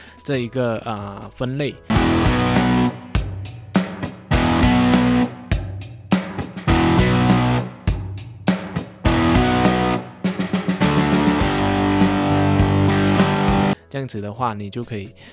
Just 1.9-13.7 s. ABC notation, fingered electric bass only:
X:1
M:4/4
L:1/16
Q:1/4=102
K:Bdor
V:1 name="Fingered electric bass" clef=bass
E,,,2 B,,,4 z8 z2 | E,,,2 B,,,4 z8 z2 | E,,,2 B,,,4 z8 z2 | E,,,2 B,,,4 z6 D,,4 |
=G,,,6 G,,,2 G,,,6 E,,, z |]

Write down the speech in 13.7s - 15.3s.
这样子的话，你就可以